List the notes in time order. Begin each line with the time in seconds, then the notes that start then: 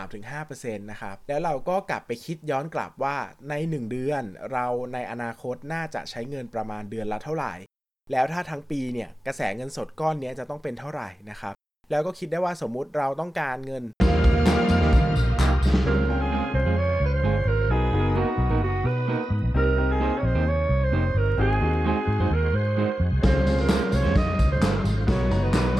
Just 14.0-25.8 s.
Already playing: A#3
14.00 D#2 F3 G3 A#3 D#4 F4 G4 D#5 F5 F6, kick, snare, ride, tambourine
14.24 kick, ride, tambourine
14.45 F3 G3 A#3 D#4 F4 G4, snare, clap, ride, tambourine
14.69 F2, ride, tambourine
14.81 D#2 F3 A#3 D#4 G4, snare
14.93 D#3, kick, tambourine
15.15 A#1, tambourine
15.38 C2 F3 A#3 D#4 G4, clap, tambourine
15.61 C2, tambourine
15.74 snare
15.84 C#2 C#3 C4 C#4 F4 G#4 A#4 C5
16.08 C4 C#4 F4 G5
16.21 G#4
16.31 G#3 C4 F4 G#4
16.54 C2 C5
16.65 F2 G#3 C4 F4 G#4
16.78 C#5
17.00 C#2
17.05 B4
17.13 C5
17.23 G1 G#3 C4 F4 G#4
17.45 G#1 A#4
17.68 B1 B3 D#4 F#4 G#4 A#4
17.92 F#1 B3 D#4 F#4 G#4
18.00 A#4
18.15 A#3 D#4 F#4 A#4
18.38 B1
18.49 A#1 A#3 D#4 F#4 A#4
18.61 F#1 F#4
18.84 B2 B4
19.08 A#3 D#4 F#4 A#4
19.30 G#2
19.42 A#1
19.54 C2 C3 C4 D#4 G4 A#4
19.77 C4 D#4 G4 A#4
19.91 G#4
20.00 A#3 D#4 G4 C5
20.18 C#5
20.23 A#1 C5
20.35 D#2 A#3 D#4 G4 C5
20.48 C#5
20.69 C2
20.84 C5
20.92 F1 A#3 D#4 G4 C5
21.14 G1 A#4
21.37 G#1 G#3 C4 D#4 F#4 G#4 C5
21.61 D#2 C4 D#4 F#4 G#4
21.85 G#3 D#4 F#4 G#4 C5
22.07 G#2
22.19 F#2 G#3 D#4 F#4 C5
22.30 D#2 A#4
22.53 G#2 C5
22.77 G#3 D#4 F#4 C5
23.00 F2
23.12 C2
23.22 C#2 C#3 C4 C#4 F4 G#4 C5, kick, snare, closed hi-hat, tambourine
23.45 C4 C#4 F4 G#4, closed hi-hat, tambourine
23.58 A#4, closed hi-hat
23.69 G#3 C#4 F4 C5, snare, clap, closed hi-hat, tambourine
23.92 C2 C#5, closed hi-hat, tambourine
24.03 F2 G#3 C#4 F4 C5, snare
24.16 D#5, kick, snare, closed hi-hat, tambourine
24.39 C#2, kick, closed hi-hat, tambourine
24.52 C5
24.61 G1 G#3 C#4 F4 C5, snare, clap, closed hi-hat, tambourine
24.84 G#1, closed hi-hat, tambourine
25.06 B1 F#3 B3 D#4 F#4 A#4 C#5, kick, snare, closed hi-hat, tambourine
25.30 F#1 B3 D#4 F#4 A#5, closed hi-hat, tambourine
25.43 B4
25.53 B1 F#3 B3 D#4 A#4, snare, clap, closed hi-hat, tambourine